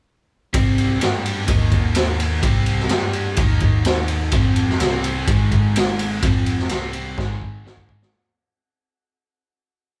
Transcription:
0.53 picked electric bass C2, overdriven electric guitar C3 G3 C4, kick, ride
0.78 ride
0.99 picked electric bass G2, overdriven electric guitar G3 D4 G4, snare, ride
1.26 ride
1.47 picked electric bass D#2, overdriven electric guitar D#3 A#3 D#4, kick, ride
1.72 kick, ride
1.95 snare, ride
2.20 ride
2.42 picked electric bass C2, overdriven electric guitar C3 G3 C4, kick, ride
2.66 ride
2.80 snare
2.89 picked electric bass G2, overdriven electric guitar G3 D4 G4, snare, ride
3.13 ride
3.36 picked electric bass D#2, overdriven electric guitar D#3 A#3 D#4, kick, ride
3.60 kick, ride
3.85 snare, ride
4.08 ride
4.32 picked electric bass F1, overdriven electric guitar F2 C3 F3, kick, ride
4.56 ride
4.70 snare
4.79 picked electric bass C2, overdriven electric guitar C3 G3 C4, snare, ride
5.04 ride
5.27 picked electric bass G#1, overdriven electric guitar G#2 D#3 G#3, kick, ride
5.52 kick, ride
5.76 snare, ride
5.99 ride
6.22 picked electric bass F1, overdriven electric guitar F2 C3 F3, kick, ride
6.46 ride
6.59 snare
6.69 picked electric bass C2, overdriven electric guitar C3 G3 C4, snare, ride
6.93 ride
7.18 picked electric bass G#1, overdriven electric guitar G#2 D#3 G#3, kick, snare
7.42 kick
7.64 picked electric bass G#1, overdriven electric guitar G#2 D#3 G#3, snare
7.77 kick
7.89 kick
8.02 snare

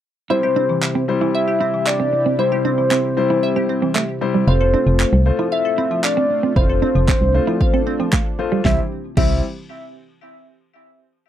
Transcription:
0.30 analog synth pad C3 C4 E4 G4, grand piano G3 E4 C5, clean electric guitar E4, soft synth lead C5, synth pluck E5
0.43 grand piano G3 E4 C5, synth pluck G4
0.56 synth pluck C4, clean electric guitar D4
0.69 synth pluck E3, muted clean electric guitar stroke
0.82 synth pluck E5, clap
0.95 clean electric guitar C4
1.08 grand piano G3 E4 C5, muted clean electric guitar stroke
1.21 synth pluck E3, clean electric guitar E4
1.35 synth pluck E5, soft synth lead E5
1.48 synth pluck G4
1.61 synth pluck C4, clean electric guitar E4
1.74 synth pluck E3
1.87 soft synth lead D5, synth pluck E5, clap
2.00 clean electric guitar C4
2.13 muted clean electric guitar stroke
2.26 clean electric guitar C4
2.39 grand piano G3 E4 C5, clean electric guitar E4, soft synth lead C5, synth pluck E5
2.52 grand piano G3 E4 C5, synth pluck G4
2.65 synth pluck C4, clean electric guitar D4
2.78 synth pluck E3, muted clean electric guitar stroke
2.91 clean electric guitar C4, synth pluck E5, clap
3.17 grand piano G3 E4 C5, muted clean electric guitar stroke
3.30 synth pluck E3, clean electric guitar E4
3.43 synth pluck E5
3.56 clean electric guitar C4, synth pluck G4
3.69 synth pluck C4, muted clean electric guitar stroke
3.82 synth pluck E3, clean electric guitar C4
3.95 clean electric guitar A3, synth pluck E5, clap
4.21 grand piano G3 E4 C5, muted clean electric guitar stroke
4.34 clean electric guitar G3
4.47 fm bass F1, grand piano A3 F4 C5, analog synth pad A3 F4, clean electric guitar E4, soft synth lead C5, synth pluck F5
4.60 grand piano A3 F4 C5, synth pluck A4
4.74 synth pluck C4, clean electric guitar D4
4.87 fm bass F1, synth pluck F3, muted clean electric guitar stroke
5.00 synth pluck F5, clap
5.13 fm bass C2, clean electric guitar C4
5.25 grand piano A3 F4 C5, muted clean electric guitar stroke
5.39 synth pluck F3, clean electric guitar E4
5.52 soft synth lead E5, synth pluck F5
5.65 synth pluck A4
5.78 synth pluck C4, clean electric guitar E4
5.91 synth pluck F3
6.04 soft synth lead D5, synth pluck F5, clap
6.17 clean electric guitar C4
6.30 muted clean electric guitar stroke
6.43 clean electric guitar C4
6.56 fm bass F1, grand piano A3 F4 C5, analog synth pad D4, clean electric guitar E4, soft synth lead C5, synth pluck F5, kick
6.69 grand piano A3 F4 C5, synth pluck A4
6.82 synth pluck C4, clean electric guitar D4
6.95 fm bass F1, synth pluck F3, muted clean electric guitar stroke
7.08 clean electric guitar C4, synth pluck F5, kick, clap
7.21 fm bass C2
7.34 grand piano A3 F4 C5, muted clean electric guitar stroke
7.47 synth pluck F3, clean electric guitar E4
7.61 synth pluck F5, kick
7.74 clean electric guitar C4, synth pluck A4
7.87 synth pluck C4, muted clean electric guitar stroke
8.00 synth pluck F3, clean electric guitar C4
8.13 clean electric guitar A3, synth pluck F5, kick, clap
8.39 grand piano A3 F4 C5, muted clean electric guitar stroke
8.52 clean electric guitar G3
8.65 fm bass C2, synth pluck E3 C4 G4, clean electric guitar G3, grand piano G3 E4 C5, soft synth lead E5, kick, snare
9.17 fm bass C2, synth pluck E3 C4 G4, clean electric guitar G3, grand piano G3 E4 C5, soft synth lead E5, kick, crash

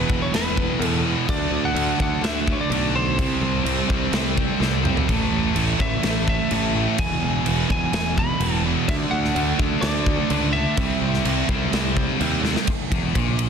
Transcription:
Already playing: lead electric guitar B4
0.09 picked electric bass E1, distorted electric guitar E2 B2 E3, kick
0.22 lead electric guitar C#5
0.32 picked electric bass E1, distorted electric guitar E2 B2 E3, lead electric guitar B4, snare, crash
0.57 kick
0.80 picked electric bass E2, distorted electric guitar E2 B2 E3, crash
0.84 lead electric guitar A4
1.06 distorted electric guitar E2 B2 E3
1.29 picked electric bass D2, distorted electric guitar D3 A3 D4, lead electric guitar D5, kick, crash
1.51 picked electric bass D2
1.65 lead electric guitar F#5
1.75 picked electric bass D2, distorted electric guitar D3 A3 D4, crash
2.00 picked electric bass D2, distorted electric guitar D3 A3 D4, lead electric guitar F#5, kick
2.21 picked electric bass D2, distorted electric guitar D3, lead electric guitar E5, snare, crash
2.25 distorted electric guitar A3 D4
2.48 kick
2.52 lead electric guitar C#5
2.61 lead electric guitar D5
2.70 picked electric bass B1, distorted electric guitar D3 A3 D4, crash
2.95 distorted electric guitar D3 A3 D4, lead electric guitar C5
3.19 picked electric bass C2, distorted electric guitar C3 G3 C4, kick, crash
3.41 picked electric bass C2
3.64 picked electric bass C2, distorted electric guitar C3 G3 C4, crash
3.89 picked electric bass C2, distorted electric guitar C3 G3 C4, kick
4.12 picked electric bass C2, distorted electric guitar C3 G3 C4, snare, crash
4.38 kick
4.60 picked electric bass C2, distorted electric guitar C3 G3 C4, snare
4.83 distorted electric guitar C3 G3 C4, mid tom
4.97 floor tom
5.08 picked electric bass A1, distorted electric guitar A2 E3 A3, kick, crash
5.32 picked electric bass A1
5.55 picked electric bass A1, distorted electric guitar A2 E3 A3, crash
5.78 picked electric bass A1, distorted electric guitar A2 E3 A3, lead electric guitar E5, kick
6.03 picked electric bass A1, distorted electric guitar A2 E3 A3, snare, crash
6.28 lead electric guitar E5, kick
6.51 picked electric bass A1, distorted electric guitar A2 E3 A3, crash
6.75 distorted electric guitar A2 E3 A3
6.98 picked electric bass E1, distorted electric guitar E2 B2 E3, lead electric guitar G#5, kick, crash
7.22 picked electric bass E1
7.46 picked electric bass E1, distorted electric guitar E2 B2 E3, crash
7.70 picked electric bass E1, distorted electric guitar E2 B2 E3, lead electric guitar G#5, kick
7.93 picked electric bass E1, distorted electric guitar E2 B2 E3, lead electric guitar G#5, snare, crash
8.18 lead electric guitar B5, kick
8.40 picked electric bass E1, distorted electric guitar E2 B2 E3, crash
8.66 distorted electric guitar E2 B2 E3
8.88 picked electric bass D2, distorted electric guitar D3 A3 D4, lead electric guitar E5, kick, crash
9.11 picked electric bass D2, lead electric guitar F#5
9.25 snare
9.35 picked electric bass D2, distorted electric guitar D3 A3 D4, crash
9.59 picked electric bass D2, distorted electric guitar D3 A3 D4, kick
9.81 picked electric bass D2, distorted electric guitar D3 A3 D4, lead electric guitar D5, snare, crash
10.06 kick
10.30 picked electric bass C#2, distorted electric guitar D3 A3 D4, crash
10.53 distorted electric guitar D3 A3 D4, lead electric guitar E5
10.77 picked electric bass C2, distorted electric guitar C3 G3 C4, kick, crash
11.01 picked electric bass C2
11.14 snare
11.25 picked electric bass C2, distorted electric guitar C3 G3 C4, crash
11.49 picked electric bass C2, distorted electric guitar C3 G3 C4, kick
11.73 picked electric bass C2, distorted electric guitar C3 G3 C4, snare, crash
11.97 kick
12.19 picked electric bass D#2, distorted electric guitar C3 G3 C4, crash
12.44 distorted electric guitar C3 G3 C4, snare
12.56 snare
12.67 kick, ride
12.91 picked electric bass E1, distorted electric guitar E2, kick, ride
13.15 picked electric bass A#1, distorted electric guitar A#2, kick, ride
13.39 ride

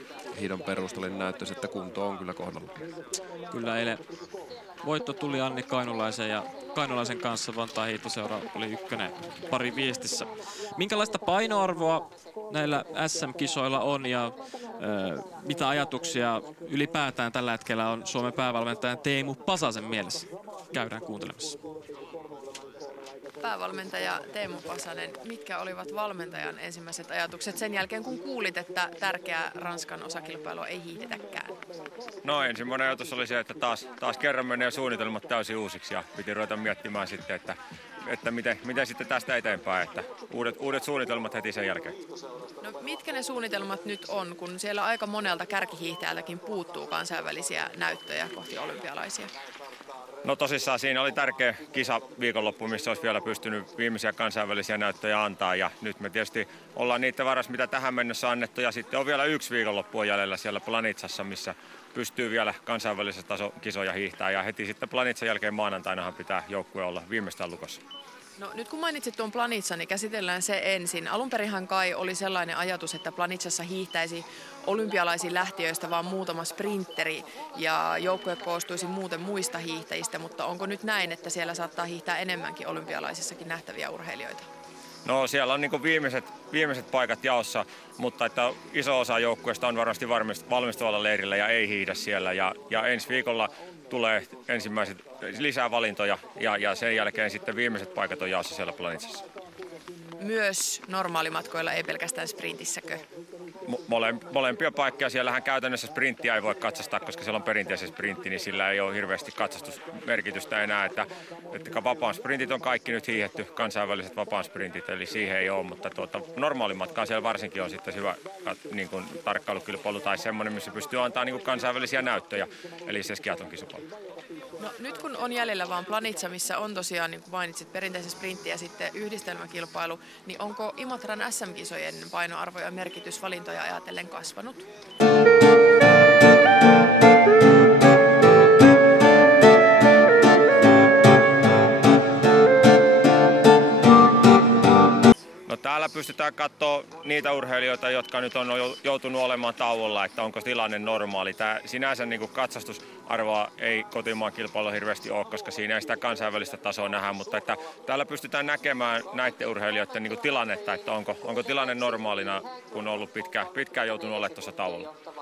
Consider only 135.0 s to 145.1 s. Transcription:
135.00 steel-string acoustic guitar D3 A3 D4 F4 A4
135.26 clarinet A#4
135.41 steel-string acoustic guitar D3 A3 D4 F4 A4
135.81 steel-string acoustic guitar A#2 D3 F3 A#3 D4 A4, clarinet D5
136.20 steel-string acoustic guitar A#2 D3 F3 A#3 D4 A4
136.46 clarinet G5
136.61 steel-string acoustic guitar A#2 D3 F3 A#3 D4 A4
137.01 steel-string acoustic guitar A#2 D3 F3 A#3 D4 A4, clarinet F5
137.27 clarinet A4
137.40 steel-string acoustic guitar A2 C#3 E3 A3 C#4 G4
137.81 steel-string acoustic guitar A2 C#3 E3 A3 C#4 G4, clarinet C#5
138.22 steel-string acoustic guitar A2 C#3 E3 A3 C#4 G4, clarinet A4
138.59 steel-string acoustic guitar A2 C#3 E3 A3 C#4 G4, clarinet C#5
138.96 steel-string acoustic guitar D3 A3 D4, clarinet C#5
139.01 steel-string acoustic guitar F4 A4, clarinet D5
139.41 steel-string acoustic guitar D3 A3 D4 F4 A4, clarinet E5
139.81 steel-string acoustic guitar D3 A3 D4 F4 A4, clarinet D5
140.09 clarinet A#4
140.22 steel-string acoustic guitar D3 A3 D4 F4 A4, clarinet A4
140.48 clarinet C#5
140.62 steel-string acoustic guitar A2 C#3 E3 A3 C#4 G4
141.04 steel-string acoustic guitar A2 C#3 E3 A3 C#4 G4
141.43 steel-string acoustic guitar A2 C#3 E3 A3 C#4 G4
141.83 steel-string acoustic guitar A2 C#3 E3 A3 C#4 G4
142.23 steel-string acoustic guitar D3 A3 D4 F4 A4, clarinet A4
142.47 clarinet C5
142.63 steel-string acoustic guitar D3 A3 D4 F4 A4
143.04 steel-string acoustic guitar D3 A3 D4 F4 A4
143.44 steel-string acoustic guitar D3 A3 D4 F4 A4
143.82 steel-string acoustic guitar G2 D3 G3 A#3 D4 G4
144.23 steel-string acoustic guitar G2 D3 G3 A#3 D4 G4
144.63 steel-string acoustic guitar G2 D3 G3 A#3 D4 G4
145.03 steel-string acoustic guitar G2 D3 G3 A#3 D4 G4

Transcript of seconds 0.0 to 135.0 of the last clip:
hiidon perusteella niin näyttäisi, että kunto on kyllä kohdalla. Kyllä eilen voitto tuli Anni Kainulaisen ja Kainulaisen kanssa Vantaa hiihtoseura oli ykkönen pari viestissä. Minkälaista painoarvoa näillä SM-kisoilla on ja ö, mitä ajatuksia ylipäätään tällä hetkellä on Suomen päävalmentajan Teemu Pasasen mielessä? Käydään kuuntelemassa. Päävalmentaja Teemu Pasanen, mitkä olivat valmentajan ensimmäiset ajatukset sen jälkeen, kun kuulit, että tärkeää Ranskan osakilpailua ei hiihdetäkään? No ensimmäinen ajatus oli se, että taas, taas kerran menee suunnitelmat täysin uusiksi ja piti ruveta miettimään sitten, että, että miten, miten sitten tästä eteenpäin, että uudet, uudet suunnitelmat heti sen jälkeen. No mitkä ne suunnitelmat nyt on, kun siellä aika monelta kärkihiihtäjältäkin puuttuu kansainvälisiä näyttöjä kohti olympialaisia? No tosissaan siinä oli tärkeä kisa viikonloppu, missä olisi vielä pystynyt viimeisiä kansainvälisiä näyttöjä antaa. Ja nyt me tietysti ollaan niitä varas, mitä tähän mennessä annettu. Ja sitten on vielä yksi viikonloppu jäljellä siellä Planitsassa, missä pystyy vielä kansainvälisessä taso kisoja hiihtää. Ja heti sitten Planitsan jälkeen maanantainahan pitää joukkue olla viimeistään lukossa. No nyt kun mainitsit tuon Planitsa, niin käsitellään se ensin. Alunperinhan kai oli sellainen ajatus, että Planitsassa hiihtäisi olympialaisiin lähtiöistä vaan muutama sprinteri ja joukkue koostuisi muuten muista hiihtäjistä, mutta onko nyt näin, että siellä saattaa hiihtää enemmänkin olympialaisissakin nähtäviä urheilijoita? No siellä on niin viimeiset, viimeiset paikat jaossa, mutta että iso osa joukkueesta on varmasti valmistuvalla leirillä ja ei hiidä siellä. Ja, ja ensi viikolla tulee ensimmäiset lisää valintoja ja, ja sen jälkeen sitten viimeiset paikat on jaossa siellä Planitsassa myös normaalimatkoilla, ei pelkästään sprintissäkö? Mole, molempia paikkoja. Siellähän käytännössä sprinttiä ei voi katsastaa, koska siellä on perinteisen sprintti, niin sillä ei ole hirveästi katsastusmerkitystä enää. Että, että vapaan sprintit on kaikki nyt hiihetty, kansainväliset vapaan sprintit, eli siihen ei ole, mutta tuota, normaalimatkaan siellä varsinkin on sitten hyvä niin kuin tarkkailukilpailu tai semmoinen, missä pystyy antaa niin kuin kansainvälisiä näyttöjä, eli se skiaton kisapallo. No, nyt kun on jäljellä vaan Planitsa, missä on tosiaan, niin kuin mainitsit, perinteisen sprintti ja sitten yhdistelmäkilpailu, niin onko Imatran SM-kisojen painoarvo ja merkitys valintoja ajatellen kasvanut?